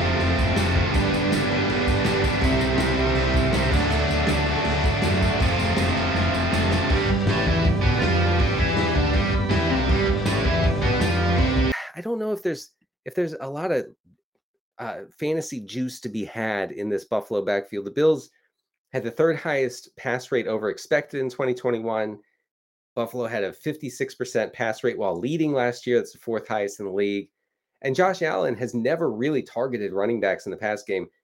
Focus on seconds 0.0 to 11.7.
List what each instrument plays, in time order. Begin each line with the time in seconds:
Already playing: overdriven electric guitar C3, transistor combo organ F4 A4 C5
0.00 fingered electric bass F1, overdriven electric guitar A3 C4, crash
0.04 overdriven electric guitar F3
0.19 fingered electric bass F1, tambourine, crash
0.38 fingered electric bass F1, kick, tambourine, crash
0.56 fingered electric bass F1, overdriven electric guitar F2 C3 F3 A3 C4, snare, tambourine, crash
0.75 overdriven electric guitar F3 A3 C4, kick, crash
0.91 overdriven electric guitar G2 D3 G3 B3 D4, transistor combo organ G4 B4, kick, tambourine, crash
0.95 fingered electric bass G1, transistor combo organ D5
1.12 fingered electric bass G1, tambourine, crash
1.32 fingered electric bass G1, overdriven electric guitar D3 G3 B3 D4, snare, tambourine, crash
1.51 overdriven electric guitar G3 B3 D4, crash
1.69 fingered electric bass G1, crash
1.87 kick, tambourine, crash
2.04 fingered electric bass G1, overdriven electric guitar G2 D3 G3 B3 D4, snare, tambourine, crash
2.22 overdriven electric guitar G3 B3 D4, kick, tambourine, crash
2.41 fingered electric bass C2, overdriven electric guitar C3 G3 C4 E4, transistor combo organ G4 C5, kick, tambourine, crash
2.46 transistor combo organ E5
2.60 fingered electric bass C2, tambourine, crash
2.78 fingered electric bass C2, overdriven electric guitar C3 G3 C4, snare, tambourine, crash
2.83 overdriven electric guitar E4
2.88 snare
2.96 fingered electric bass C2, overdriven electric guitar G3 C4 E4, tambourine, crash
3.06 snare
3.15 fingered electric bass C2, crash
3.34 fingered electric bass C2, kick, tambourine, crash
3.53 fingered electric bass C2, overdriven electric guitar C3 G3 C4 E4, snare, tambourine, crash
3.71 fingered electric bass D2, overdriven electric guitar D3 F#3 A3 D4, transistor combo organ A4 D5, kick, tambourine, crash
3.75 transistor combo organ F#5
3.88 fingered electric bass D2, overdriven electric guitar D3 F#3 A3 D4, tambourine, crash
4.09 fingered electric bass D2, tambourine, crash
4.27 fingered electric bass D2, overdriven electric guitar D3 F#3 A3 D4, snare, tambourine, crash
4.46 overdriven electric guitar A3 D4, tambourine, crash
4.51 overdriven electric guitar F#3, snare
4.65 fingered electric bass D2, crash
4.84 kick, tambourine, crash
5.02 fingered electric bass F#2, overdriven electric guitar D3 F#3, snare, tambourine, crash
5.07 overdriven electric guitar A3 D4
5.21 overdriven electric guitar A3 D4, kick, tambourine, crash
5.25 overdriven electric guitar F#3
5.39 fingered electric bass F1, overdriven electric guitar F2 C3 A3, transistor combo organ A4 C5 F5, kick, tambourine, crash
5.43 overdriven electric guitar F3 C4
5.59 fingered electric bass F1, tambourine, crash
5.77 fingered electric bass F1, overdriven electric guitar C3 F3 A3 C4, snare, tambourine, crash
5.87 snare
5.95 fingered electric bass F1, overdriven electric guitar A3 C4, transistor combo organ E5, tambourine, crash
6.00 overdriven electric guitar F3
6.14 fingered electric bass F1, transistor combo organ F5, snare, tambourine
6.33 fingered electric bass F1, tambourine
6.37 transistor combo organ G5
6.51 fingered electric bass F1, overdriven electric guitar F2 C3 F3 A3 C4, transistor combo organ A5, snare, tambourine
6.70 overdriven electric guitar F3 A3 C4, snare, tambourine
6.89 fingered electric bass G1, overdriven electric guitar G2 G3, transistor combo organ G4 B4, kick, crash
6.93 transistor combo organ D5
7.09 fingered electric bass G1, overdriven electric guitar G2, kick
7.19 snare
7.26 fingered electric bass A1, overdriven electric guitar A2 A3, snare, open hi-hat
7.46 fingered electric bass E2, overdriven electric guitar E3 E4, kick
7.64 fingered electric bass G1, overdriven electric guitar G2, kick, open hi-hat
7.82 fingered electric bass B1, overdriven electric guitar B2 B3, kick
7.93 snare
7.99 fingered electric bass F2, overdriven electric guitar F3 F4, snare, open hi-hat
8.39 fingered electric bass G1, overdriven electric guitar G2 G3, kick, open hi-hat
8.58 fingered electric bass E2, overdriven electric guitar E3 E4, kick
8.68 snare
8.77 snare, open hi-hat
8.95 fingered electric bass D2, overdriven electric guitar D3 D4, kick
9.13 fingered electric bass G1, overdriven electric guitar G2 G3, kick, open hi-hat
9.32 fingered electric bass G1, overdriven electric guitar G2, transistor combo organ B5, kick
9.50 fingered electric bass E2, overdriven electric guitar E3 E4, transistor combo organ G5, snare, open hi-hat
9.70 fingered electric bass C2, overdriven electric guitar C3 C4, transistor combo organ F5
9.88 fingered electric bass G1, overdriven electric guitar G2 G3, transistor combo organ G4 B4 D5, kick, crash
10.07 fingered electric bass G1, overdriven electric guitar G2, kick
10.16 snare
10.26 fingered electric bass A1, overdriven electric guitar A2 A3, snare, open hi-hat, tambourine
10.45 fingered electric bass E2, overdriven electric guitar E3 E4, kick
10.62 fingered electric bass G1, overdriven electric guitar G2, kick, open hi-hat
10.82 fingered electric bass B1, overdriven electric guitar B2 B3, kick
11.00 fingered electric bass F2, overdriven electric guitar F3 F4, snare, open hi-hat, tambourine
11.38 fingered electric bass C2, overdriven electric guitar C3 C4, kick, open hi-hat
11.57 kick